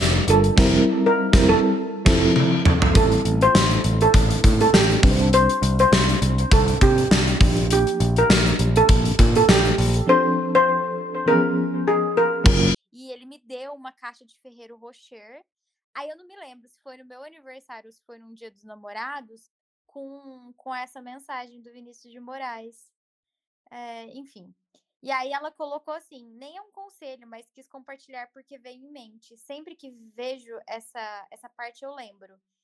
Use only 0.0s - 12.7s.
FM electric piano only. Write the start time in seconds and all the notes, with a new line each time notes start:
Already playing: G3 D4 F4 A#4
0.27 G3 D4 F4 A#4
0.56 G3 C4 E4 A#4
1.32 G3 C4 E4 A#4
2.05 F3 C4 E4 A4
2.94 G3 C4 E4 A4
5.02 G3 C4 D4 B4
5.11 C5
7.40 F3 A#3 D4 G4
10.06 F3 C4 D4 A4
11.26 E3 B3 C#4 G#4
11.32 F3
12.44 F#3 A#3 C#4 F4 A#4